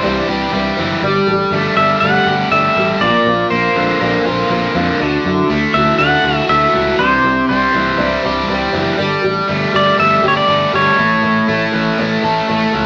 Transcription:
Already playing: C3 E3 C5
0.02 C2 C3 E3 G3 D4 E4 C5
0.27 C2 G3 D4 E4 G4 B4 C5
0.52 C2 G3 D4 E4 C5
0.77 F#1 E3 G3 D4 E4 C5
1.02 G1 G3 D4 G4 A4
1.27 A1 D4 G4 A4
1.51 G1 G3 A3 D4 G4 A4
1.77 G1 G3 D4 G4 A4 E5
2.00 G1 G3 A3 D4 G4 F#5
2.04 A4
2.25 G1 G4 A4
2.30 D4
2.51 G1 G3 A3 D4 G4 A4 E5
2.76 A1 G3 D4 G4 A4
3.00 A#1 A#2 D3 A#3 C4 F4 C5 D5
3.26 A#1 A#3 C4 F4 C5
3.50 A#1 A#3 C4 F4 C5
3.76 A#1 D3 A#3 C4 F4 C5
4.00 A#1 A#2 D3 A#3 C4 F4 C5
4.25 A#1 A#3 C4 F4 C5
4.49 A#1 A#3 C4 F4 C5
4.74 F2 D3 A#3 C4 F4 C5
4.99 D2 D3 A3 E4 F#4 A4
5.24 F#2 E4 F#4 A4
5.48 D2 A3 E4
5.52 F#4 A4
5.74 D2 E3 E4 F#4 A4 E5
5.98 D2 D3 A3 E4 F#4 A4 F#5
6.24 D2 E4 F#4 A4
6.49 D2 A3 E4 F#4 A4 E5
6.74 C#2 E3 E4 F#4 A4
6.98 C2 C3 E3 G3 D4 E4 C5
7.23 C2 G3 D4 E4 C5
7.49 C2 G3 D4 E4 C5
7.72 C2 E3 G3 D4 E4 C5
7.97 C2 C3 E3 G3 D4 E4 C5
8.23 C2 G3 D4 E4 G4 C5
8.48 C2 G3 D4 E4 C5
8.72 F#1 E3 G3 D4 E4 C5
8.97 G1 G3 D4 G4 A4
9.22 A1 D4 G4 A4
9.47 G1 G3 A3 D4 G4 A4
9.72 G1 G3 D4 G4 A4 D5
9.97 G1 G3 A3 D4 G4 A4 E5
10.22 G1 D4 G4 A4
10.28 C#5
10.37 D5
10.46 G1 G3 A3 D4 G4 A4
10.72 G1 G3 D4 G4 A4 C#5
10.97 A1 A2 E3 A3 C#4 E4 A4
11.21 A1 A3 C#4 E4 A4
11.47 A1 A3 C#4 E4 A4
11.72 A1 E3 A3 C#4 E4 A4
11.98 A1 A2 E3 A3 C#4 E4 A4
12.23 A1 A3 C#4 E4 A4
12.48 A1 A3 C#4 E4 A4
12.72 C#2 E3 A3 C#4 E4 A4

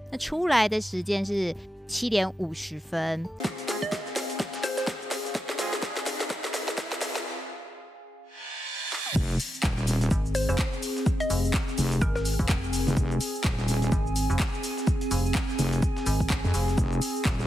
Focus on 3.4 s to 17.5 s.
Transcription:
Already playing: C4 G#4 F5 G#5, riser
3.44 kick, snare, shaker
3.58 closed hi-hat, shaker
3.68 G#3 C4 F4 G#4, snare, open hi-hat, shaker
3.82 D#5, kick, shaker
3.92 kick, snare, shaker
4.06 snare, shaker
4.16 snare, open hi-hat, shaker
4.30 closed hi-hat, shaker
4.40 kick, snare, shaker
4.54 snare, shaker
4.63 C5, snare, open hi-hat, shaker
4.77 C5, snare, shaker
4.87 kick, snare, shaker
5.02 shaker
5.11 snare, open hi-hat, shaker
5.25 snare, shaker
5.35 kick, snare, shaker
5.49 snare, shaker
5.59 G#3 C4 F4 G#4, snare, open hi-hat, shaker
5.73 snare, shaker
5.82 kick, snare, shaker
5.96 snare, shaker
6.06 snare, open hi-hat, shaker
6.20 snare, closed hi-hat, shaker
6.30 kick, snare, shaker
6.44 snare, shaker
6.54 snare, open hi-hat, shaker
6.68 snare, shaker
6.78 kick, snare, shaker
6.92 snare, shaker
7.01 snare, open hi-hat, shaker
7.15 snare, shaker
8.21 reverse cymbal
8.92 snare
9.06 mid tom
9.16 F1 C4, kick, crash, shaker
9.30 shaker
9.40 open hi-hat, shaker
9.54 G#4, shaker
9.63 D#1, kick, snare, clap, shaker
9.77 snare, shaker
9.87 open hi-hat, shaker
10.01 closed hi-hat, shaker
10.11 G#1, kick, shaker
10.26 shaker
10.35 C5, open hi-hat, shaker
10.49 F1 C5, shaker
10.59 kick, snare, clap, shaker
10.73 shaker
10.82 open hi-hat, shaker
10.88 G#5
10.97 snare, shaker
11.06 kick, shaker
11.20 D#5, closed hi-hat, shaker
11.30 F1, open hi-hat, shaker
11.45 shaker
11.54 kick, snare, clap, shaker
11.68 snare, shaker
11.78 F1, snare, open hi-hat, shaker
11.92 closed hi-hat, shaker
12.01 G#1 A#4, kick, shaker
12.16 A#4, snare, shaker
12.25 open hi-hat, shaker
12.39 F1, kick, shaker
12.49 kick, snare, clap, shaker
12.64 shaker
12.73 open hi-hat, shaker
12.87 F1, snare, shaker
12.97 F1, kick, shaker
13.11 shaker
13.21 open hi-hat, shaker
13.35 shaker
13.44 D#1, kick, snare, clap, shaker
13.58 snare, shaker
13.68 open hi-hat, shaker
13.82 closed hi-hat, shaker
13.92 G#1, kick, shaker
14.07 shaker
14.16 open hi-hat, shaker
14.30 F1, shaker
14.40 kick, snare, clap, shaker
14.54 shaker
14.63 open hi-hat, shaker
14.77 snare, shaker
14.87 kick, shaker
15.01 closed hi-hat, shaker
15.11 F1, open hi-hat, shaker
15.26 shaker
15.35 kick, snare, clap, shaker
15.49 snare, shaker
15.59 F1, snare, open hi-hat, shaker
15.73 closed hi-hat, shaker
15.82 kick, shaker
15.97 snare, shaker
16.06 G#1, open hi-hat, shaker
16.20 kick, shaker
16.30 kick, snare, clap, shaker
16.44 F2, shaker
16.54 F1, open hi-hat, shaker
16.68 snare, shaker
16.78 F1, kick, shaker
16.92 shaker
17.02 open hi-hat, shaker
17.16 shaker
17.25 D#1, kick, snare, clap, shaker
17.39 snare, shaker

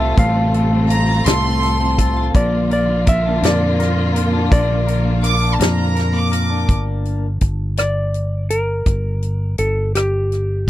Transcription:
Already playing: C2 A2 C3 G3 A3 C4 F4 A4 E5
0.00 F4
0.17 A1 A2 A4 F5, kick, closed hi-hat
0.36 C4
0.54 A4, closed hi-hat
0.73 C4
0.89 A#5, closed hi-hat
1.09 F4
1.25 C2 A2 A4 C6, snare, closed hi-hat
1.44 C4
1.62 A4, snare, closed hi-hat
1.81 C4
1.98 A4, kick, closed hi-hat
2.16 F4
2.34 A#1 A#2 D3 F3 A#3 F4 A#4 D5, kick, closed hi-hat
2.53 A#3
2.71 A#4 D5, closed hi-hat
2.89 A#3
3.07 A#4 E5, kick, closed hi-hat
3.26 D4
3.42 F2 A#2 A#4 D5, snare, closed hi-hat
3.61 A#3
3.80 A#4, snare, closed hi-hat
3.97 A#3
4.15 A#4, closed hi-hat
4.33 D4
4.51 A#1 A#2 A#4 D5, kick, closed hi-hat
4.69 A#3
4.87 A#4, closed hi-hat
5.05 A#3
5.23 A#4 D6, closed hi-hat
5.41 D4
5.53 A5
5.59 F2 A#2 A#4 A#5, snare, closed hi-hat
5.77 A#3
5.95 A#4, snare, closed hi-hat
6.13 A#3 D6
6.32 A#4, closed hi-hat
6.50 D4
6.69 G1, kick, closed hi-hat
7.05 closed hi-hat
7.41 G1, kick, closed hi-hat
7.77 D5, cross-stick, closed hi-hat
8.14 closed hi-hat
8.50 A#4, closed hi-hat
8.86 G1, kick, closed hi-hat
9.22 closed hi-hat
9.58 G1 A4, closed hi-hat
9.95 G4, cross-stick, closed hi-hat
10.32 cross-stick, closed hi-hat

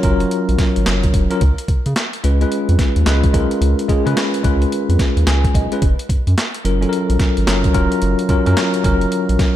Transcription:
Already playing: F#3 C#4 F4 A#4 C#5
0.03 F#1 F#3 C#4 F4 A#4, kick, closed hi-hat
0.20 closed hi-hat
0.31 closed hi-hat
0.49 A#1, closed hi-hat
0.58 kick, snare, closed hi-hat
0.76 G#1, closed hi-hat
0.86 F#1, snare, clap, closed hi-hat
1.03 kick, closed hi-hat
1.14 F1, kick, closed hi-hat
1.30 F#3 C#4 F4 A#4, closed hi-hat
1.41 C#2, kick, closed hi-hat
1.58 closed hi-hat
1.68 C#3, kick, closed hi-hat
1.86 C#3, closed hi-hat
1.96 snare, clap, closed hi-hat
2.13 closed hi-hat
2.24 C#2 G#3 C#4 F4 B4, closed hi-hat
2.41 G#3 C#4 F4 B4, closed hi-hat
2.52 closed hi-hat
2.69 F2, closed hi-hat
2.79 kick, snare, closed hi-hat
2.96 D#2, closed hi-hat
3.06 C#2 G#3 C#4 F4 B4, snare, clap, closed hi-hat
3.24 kick, closed hi-hat
3.33 B1 G#3 C#4 F4 A#4, kick, closed hi-hat
3.51 closed hi-hat
3.61 C#2, closed hi-hat
3.79 closed hi-hat
3.88 C#3 G#3 C#4 F4 G#4, kick, closed hi-hat
4.05 C#3 G#3 C#4 F4 B4, closed hi-hat
4.17 snare, clap, closed hi-hat
4.34 closed hi-hat
4.43 C#2 G#3 C#4 F4 B4, kick, closed hi-hat
4.62 closed hi-hat
4.72 closed hi-hat
4.89 F2, closed hi-hat
4.99 kick, snare, closed hi-hat
5.17 D#2, closed hi-hat
5.27 C#2 G#5, snare, clap, closed hi-hat
5.44 kick, closed hi-hat
5.55 B1 D#5, kick, closed hi-hat
5.72 G#3 C#4 F4 B4, closed hi-hat
5.82 F#1, kick, closed hi-hat
5.99 closed hi-hat
6.09 F#2, kick, closed hi-hat
6.27 F#2, closed hi-hat
6.38 snare, clap, closed hi-hat
6.54 closed hi-hat
6.64 F#1 F#3 C#4 F4 A#4, closed hi-hat
6.81 F#3 C#4 F4 A4, closed hi-hat
6.89 A#4, closed hi-hat
7.10 A#1, closed hi-hat
7.19 kick, snare, closed hi-hat
7.37 G#1, closed hi-hat
7.47 F#1 F#3 C#4 F4 A#4, snare, clap, closed hi-hat
7.64 kick, closed hi-hat
7.73 F1 F#3 C#4 F4 A#4, kick, closed hi-hat
7.92 closed hi-hat
8.02 F#1, closed hi-hat
8.19 closed hi-hat
8.29 F#2 F#3 C#4 F4 A#4, kick, closed hi-hat
8.46 F#2 F#3 C#4 F4 A#4, closed hi-hat
8.57 snare, clap, closed hi-hat
8.74 closed hi-hat
8.84 F#1 F#3 C#4 F4 A#4, kick, closed hi-hat
9.01 closed hi-hat
9.12 closed hi-hat
9.29 A#1, closed hi-hat
9.39 kick, snare, closed hi-hat

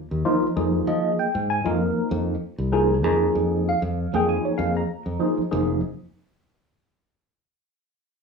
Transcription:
0.11 D#2
0.25 F3 A#3 D#4 F4
0.43 muted fingered electric bass stroke
0.56 F2 F3 A#3 D#4 G#4
0.87 F3 D#5
1.19 G5
1.35 G#2
1.50 G#5
1.65 F2 F3 A#3 D#4 A#4
2.11 F2
2.58 C2
2.72 F3 A#3 D#4 G#4
3.03 F2 F3 A#3 D#4 G#4
3.35 F2
3.69 F5
3.82 F2
4.13 F2 F3 A#3 D#4 G#4 G5
4.29 G#5
4.45 C#5
4.58 F2 F5
4.77 A#5
5.06 F2
5.19 F3 A#3 D#4 G#4
5.38 muted fingered electric bass stroke
5.51 F1 F3 A#3 D#4 G#4

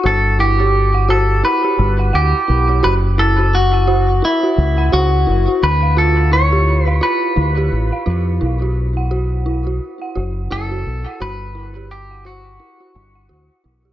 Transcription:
0.04 G1 F#4 A4
0.39 E4 G4
0.60 G4
0.94 F#5
1.09 F#4 A4
1.43 E4 B4
1.64 G4
1.79 G1
1.99 F#5
2.13 D2 G4 F#5
2.48 B1 E4
2.69 G4
2.83 F#1 F#4 B4
3.18 E4 A4
3.39 F#4
3.55 F#4
3.74 F#5
3.87 F#4
4.22 E4
4.43 F#4
4.58 C#2
4.78 F#5
4.92 C#2 F#4
5.27 F#1 E4
5.48 F#4
5.63 D2 B4
5.83 F5
5.97 F4 A4
6.31 E4 C#5
6.52 G4
6.86 B4 F5
7.01 F4 B4
7.36 D2 E4
7.57 G4
7.72 A1
7.93 F5
8.06 F2 F4
8.41 B1 E4
8.62 F#4
8.97 F#5
9.11 F#4
9.46 E4
9.67 F#4
10.02 F#5
10.15 F#1 F#4
10.51 F#1 E4 A4
10.71 F#4
10.86 B1
11.06 F#5
11.20 G1 F#4 B4
11.55 E4
11.76 G4
11.91 G4
12.11 F#5
12.25 F#4
12.60 E4
12.80 F#4
12.95 G1
13.15 F#5
13.29 D2 F#4
13.64 B1 E4
13.85 G4

